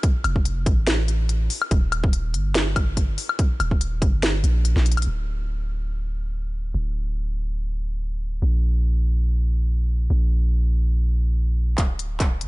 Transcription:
0.03 kick loud
0.03 closed hi-hat medium
0.24 0.68 F1 medium
0.24 closed hi-hat medium
0.24 high woodblock medium
0.36 kick medium
0.45 closed hi-hat medium
0.66 1.49 A1 medium
0.66 kick loud
0.66 closed hi-hat medium
0.87 snare loud
0.87 closed hi-hat medium
1.08 closed hi-hat medium
1.29 closed hi-hat medium
1.50 open hi-hat loud
1.62 high woodblock medium
1.71 2.36 D#1 loud
1.71 kick loud
1.71 closed hi-hat medium
1.92 closed hi-hat medium
1.92 high woodblock medium
2.04 kick loud
2.13 closed hi-hat medium
2.34 3.17 G1 medium
2.34 closed hi-hat medium
2.55 snare loud
2.55 closed hi-hat medium
2.76 kick loud
2.76 closed hi-hat medium
2.76 high woodblock medium
2.97 kick medium
2.97 closed hi-hat medium
3.18 open hi-hat loud
3.29 high woodblock medium
3.39 kick loud
3.39 closed hi-hat medium
3.60 4.03 D#1 medium
3.60 closed hi-hat medium
3.60 high woodblock medium
3.71 kick medium
3.81 closed hi-hat medium
4.02 4.43 G1 medium
4.02 kick loud
4.02 closed hi-hat medium
4.23 snare loud
4.23 closed hi-hat medium
4.44 4.75 A#1 medium
4.44 closed hi-hat medium
4.65 closed hi-hat medium
4.76 5.06 A#1 loud
4.76 snare soft
4.86 closed hi-hat medium
4.92 closed hi-hat medium
4.97 closed hi-hat medium
4.97 high woodblock medium
5.02 closed hi-hat medium
5.07 6.73 D1 medium
6.74 8.40 D1 medium
8.42 10.08 A#1 medium
10.10 11.76 A#1 medium
11.78 kick medium
11.78 clap soft
11.78 closed hi-hat medium
11.99 closed hi-hat medium
12.20 kick loud
12.20 clap soft
12.20 closed hi-hat medium
12.41 12.48 G1 medium
12.41 closed hi-hat medium

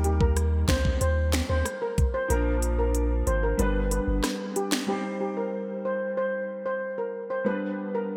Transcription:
0.00 0.65 D#2 loud
0.00 2.25 G3 medium
0.00 2.26 A#3 medium
0.00 2.26 D#4 medium
0.00 2.27 A#4 medium
0.04 0.16 G4 medium
0.04 closed hi-hat medium
0.21 0.32 A#4 medium
0.21 kick loud
0.37 cross-stick medium
0.37 closed hi-hat medium
0.69 0.96 D2 loud
0.69 0.80 C5 medium
0.69 finger snap loud
0.69 kick loud
0.69 snare loud
0.69 closed hi-hat soft
0.85 kick loud
1.01 1.42 D#2 loud
1.01 1.12 C5 medium
1.01 closed hi-hat medium
1.33 finger snap loud
1.33 snare loud
1.33 closed hi-hat medium
1.49 1.63 D#2 medium
1.49 1.61 C5 medium
1.65 cross-stick loud
1.65 closed hi-hat medium
1.82 1.93 A#4 medium
1.98 kick loud
1.98 closed hi-hat medium
2.14 2.25 C5 medium
2.28 3.23 A#1 loud
2.28 3.56 F3 medium
2.28 3.56 A#3 medium
2.28 3.57 D4 medium
2.28 2.42 A#4 loud
2.28 3.58 A#4 medium
2.28 closed hi-hat medium
2.62 closed hi-hat medium
2.79 2.90 A#4 medium
2.95 closed hi-hat medium
3.27 3.54 G#1 loud
3.27 3.38 C5 medium
3.27 closed hi-hat soft
3.43 3.54 A#4 medium
3.57 4.00 G1 loud
3.57 4.85 G3 medium
3.57 4.85 B3 medium
3.57 4.86 D4 medium
3.57 3.71 B4 medium
3.57 4.87 B4 medium
3.57 closed hi-hat medium
3.91 4.03 B4 medium
3.91 closed hi-hat medium
4.08 4.21 G1 medium
4.24 cross-stick loud
4.24 snare medium
4.24 closed hi-hat medium
4.56 4.67 G4 medium
4.56 closed hi-hat medium
4.72 finger snap medium
4.72 snare loud
4.86 7.41 G3 medium
4.86 7.42 C4 medium
4.86 7.43 D#4 medium
4.86 5.00 G4 medium
4.86 7.43 C5 medium
5.21 5.32 G4 medium
5.37 5.48 A#4 medium
5.85 5.96 C5 medium
6.17 6.29 C5 medium
6.66 6.77 C5 medium
6.98 7.09 A#4 medium
7.30 7.42 C5 medium
7.44 8.16 G3 medium
7.44 8.16 B3 medium
7.44 8.16 D4 medium
7.44 7.58 B4 loud
7.44 8.16 B4 medium
7.95 8.06 A#4 medium

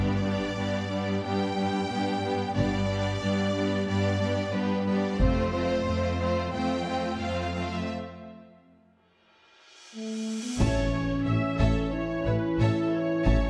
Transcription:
0.00 0.46 G1 medium
0.00 0.48 G2 medium
0.00 0.22 G3 medium
0.00 0.23 B3 medium
0.00 0.22 D4 soft
0.00 0.22 G4 soft
0.00 1.23 D5 medium
0.23 0.55 G3 soft
0.23 0.55 B3 soft
0.23 0.56 D4 soft
0.23 0.56 G4 soft
0.56 1.15 G2 medium
0.56 0.89 G3 soft
0.56 0.88 B3 soft
0.56 0.90 D4 soft
0.56 0.89 G4 soft
0.90 1.22 G3 soft
0.90 1.22 B3 soft
0.90 1.23 D4 soft
0.90 1.22 G4 soft
1.23 1.82 G2 medium
1.23 1.56 G3 medium
1.23 1.56 B3 soft
1.23 1.56 D4 medium
1.23 1.56 G4 medium
1.23 2.53 G5 medium
1.57 1.88 G3 soft
1.57 1.88 B3 soft
1.57 1.88 D4 soft
1.57 1.89 G4 soft
1.89 2.47 G2 medium
1.89 2.22 G3 medium
1.89 2.21 B3 soft
1.89 2.21 D4 medium
1.89 2.21 G4 medium
2.22 2.55 G3 medium
2.22 2.54 B3 soft
2.22 2.53 D4 soft
2.22 2.54 G4 soft
2.55 3.11 G1 medium
2.55 3.13 G2 medium
2.55 2.88 G3 medium
2.55 2.88 B3 medium
2.55 2.87 D4 soft
2.55 2.86 G4 medium
2.55 3.85 D5 medium
2.88 3.20 G3 soft
2.88 3.20 B3 soft
2.88 3.20 D4 soft
2.88 3.20 G4 medium
3.21 3.80 G2 medium
3.21 3.54 G3 soft
3.21 3.54 B3 soft
3.21 3.53 D4 soft
3.21 3.53 G4 soft
3.54 3.87 G3 soft
3.54 3.87 B3 soft
3.54 3.87 D4 soft
3.54 3.87 G4 soft
3.87 4.46 G2 medium
3.87 4.20 G3 medium
3.87 4.20 B3 medium
3.87 4.20 D4 medium
3.87 4.20 G4 soft
3.87 4.52 D5 medium
4.21 4.53 G3 medium
4.21 4.53 B3 soft
4.21 4.52 D4 soft
4.21 4.52 G4 soft
4.52 5.12 G2 medium
4.52 4.86 G3 soft
4.52 4.85 B3 soft
4.52 4.86 D4 soft
4.52 4.86 G4 soft
4.52 4.85 B4 medium
4.86 5.19 G3 medium
4.86 5.19 B3 soft
4.86 5.20 D4 soft
4.86 5.20 G4 soft
4.86 4.97 B4 medium
4.96 5.19 D5 medium
5.19 5.76 F1 medium
5.19 5.78 F2 medium
5.19 5.53 A3 medium
5.19 5.53 C4 medium
5.19 5.52 F4 soft
5.19 6.53 C5 medium
5.19 5.51 C5 soft
5.19 taiko medium
5.52 5.86 A3 soft
5.52 5.86 C4 soft
5.52 5.85 F4 soft
5.52 5.85 C5 soft
5.86 6.46 F2 medium
5.86 6.18 A3 soft
5.86 6.18 C4 soft
5.86 6.19 F4 soft
5.86 6.18 C5 soft
6.19 6.52 A3 soft
6.19 6.52 C4 soft
6.19 6.52 F4 soft
6.19 6.53 C5 soft
6.53 7.13 F2 medium
6.53 6.87 A3 soft
6.53 6.87 C4 soft
6.53 6.87 F4 soft
6.53 6.86 C5 soft
6.53 7.20 G5 medium
6.87 7.20 A3 soft
6.87 7.21 C4 soft
6.87 7.20 F4 soft
6.87 7.20 C5 soft
7.21 7.81 F2 soft
7.21 7.53 A3 soft
7.21 7.53 C4 soft
7.21 7.54 F4 soft
7.21 7.54 C5 soft
7.21 7.72 F5 medium
7.54 7.88 A3 soft
7.54 7.88 C4 soft
7.54 7.88 F4 soft
7.54 7.88 C5 soft
7.73 7.89 E5 medium
7.89 cymbal swell soft
9.94 10.40 A3 medium
10.42 10.59 B3 soft
10.59 10.68 A1 soft
10.59 10.74 A1 medium
10.59 10.67 A2 medium
10.59 11.56 A2 medium
10.59 13.49 E3 soft
10.59 11.93 C#4 medium
10.59 13.49 C#4 soft
10.59 11.22 C#5 medium
10.59 10.91 C#5 soft
10.59 10.90 E5 soft
10.59 10.91 A5 medium
10.59 taiko medium
10.59 impact medium
11.26 11.34 A1 soft
11.26 11.40 A1 soft
11.26 11.34 A2 soft
11.26 11.35 C#5 soft
11.26 11.34 E5 soft
11.26 11.60 E5 medium
11.59 11.67 A1 medium
11.59 11.73 A1 soft
11.59 11.67 A2 medium
11.59 11.93 A4 soft
11.59 11.91 C#5 soft
11.59 11.91 E5 medium
11.59 11.90 A5 medium
11.59 taiko medium
11.92 13.26 E4 medium
11.92 12.25 C#5 soft
12.25 12.33 A1 soft
12.25 12.39 A1 soft
12.25 12.34 A2 soft
12.25 12.59 B4 soft
12.25 12.34 C#5 soft
12.25 12.34 E5 soft
12.58 12.66 A1 medium
12.58 12.73 A1 soft
12.58 12.68 A2 medium
12.58 12.92 A4 soft
12.58 12.91 C#5 medium
12.58 12.91 E5 soft
12.58 12.91 A5 medium
12.93 13.49 C#5 medium
13.25 13.38 A1 medium
13.25 13.34 A1 medium
13.25 13.34 A2 medium
13.25 13.49 C#4 medium
13.25 13.49 C#5 soft
13.25 13.49 E5 soft
13.25 13.49 A5 medium
13.25 taiko medium

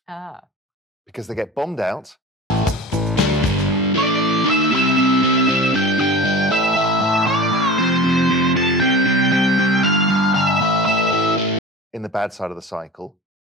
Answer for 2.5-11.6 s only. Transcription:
2.50 2.65 A1 medium
2.50 2.65 A2 medium
2.50 2.66 E3 loud
2.50 2.66 A3 loud
2.56 shaker soft
2.66 muted overdriven electric guitar stroke medium
2.66 muted fingered electric bass stroke soft
2.66 kick medium
2.66 open hi-hat medium
2.66 shaker medium
2.80 shaker soft
2.92 3.17 A1 medium
2.92 3.13 A2 medium
2.92 3.13 E3 medium
2.92 open hi-hat medium
2.92 shaker medium
3.06 shaker soft
3.17 3.42 D2 medium
3.17 3.42 D3 medium
3.17 3.43 A3 medium
3.17 3.43 D4 loud
3.17 snare loud
3.17 open hi-hat medium
3.17 shaker loud
3.34 shaker soft
3.43 3.68 G1 loud
3.43 3.94 G2 medium
3.43 3.94 D3 medium
3.43 3.94 G3 loud
3.43 kick loud
3.43 open hi-hat medium
3.43 shaker medium
3.57 snare soft
3.57 shaker soft
3.94 4.44 A2 medium
3.94 4.45 E3 loud
3.94 4.45 A3 medium
3.94 4.49 D5 medium
4.44 4.70 D#3 medium
4.44 4.71 A#3 medium
4.44 4.71 D#4 medium
4.50 4.72 E5 medium
4.71 4.96 C3 medium
4.71 4.96 G3 loud
4.71 4.97 C4 loud
4.75 5.72 E5 medium
4.97 5.21 C3 medium
4.97 5.22 G3 medium
4.97 5.22 C4 medium
5.22 5.47 C3 medium
5.22 5.47 G3 medium
5.22 5.48 C4 loud
5.48 5.72 C3 medium
5.48 5.73 G3 medium
5.48 5.73 C4 medium
5.73 5.97 G2 medium
5.73 5.97 D3 medium
5.73 5.98 G3 loud
5.73 5.99 G5 medium
5.98 6.23 G2 medium
5.98 6.24 D3 medium
5.98 6.24 G3 medium
5.98 6.48 G5 loud
6.25 6.49 G2 medium
6.25 6.49 D3 medium
6.25 6.49 G3 medium
6.51 6.75 A2 medium
6.51 6.75 E3 loud
6.51 6.75 A3 loud
6.51 7.26 E5 loud
6.76 6.99 A2 loud
6.76 7.00 E3 loud
6.76 7.00 A3 loud
7.01 7.25 A2 medium
7.01 7.26 E3 medium
7.01 7.26 A3 medium
7.26 7.50 A2 medium
7.26 7.51 E3 medium
7.26 7.51 A3 medium
7.26 7.70 D5 loud
7.51 7.76 A2 medium
7.51 7.77 E3 loud
7.51 7.77 A3 medium
7.70 7.78 C5 loud
7.78 8.03 F2 loud
7.78 8.03 C3 loud
7.78 8.03 F3 loud
7.78 8.51 C5 medium
8.04 8.29 F2 medium
8.04 8.29 C3 medium
8.04 8.30 F3 medium
8.30 8.54 F2 medium
8.30 8.55 C3 medium
8.30 8.54 F3 loud
8.55 8.80 F2 medium
8.55 8.80 C3 medium
8.55 8.80 F3 loud
8.55 8.80 A5 loud
8.80 9.05 C3 loud
8.80 9.04 G3 medium
8.80 9.05 C4 loud
8.80 9.31 G5 medium
9.06 9.31 C3 medium
9.06 9.31 G3 medium
9.06 9.32 C4 medium
9.32 9.57 C3 medium
9.32 9.58 G3 medium
9.32 9.58 C4 medium
9.32 9.85 G5 medium
9.58 9.82 C3 medium
9.58 9.82 G3 loud
9.58 9.83 C4 medium
9.83 10.08 G2 loud
9.83 10.08 D3 loud
9.83 10.09 G3 loud
9.83 10.31 F5 medium
10.09 10.33 G2 medium
10.09 10.34 D3 medium
10.09 10.34 G3 medium
10.34 10.59 G2 medium
10.34 10.59 D3 medium
10.34 10.59 G3 medium
10.34 10.45 F5 medium
10.45 10.84 E5 medium
10.61 10.85 A2 medium
10.61 10.86 E3 loud
10.61 10.86 A3 loud
10.85 11.11 A2 medium
10.85 11.11 E3 medium
10.85 11.12 A3 loud
10.85 11.33 E5 medium
11.12 11.36 A2 medium
11.12 11.36 E3 loud
11.12 11.37 A3 medium
11.38 11.59 A2 medium
11.38 11.59 E3 medium
11.38 11.59 A3 medium

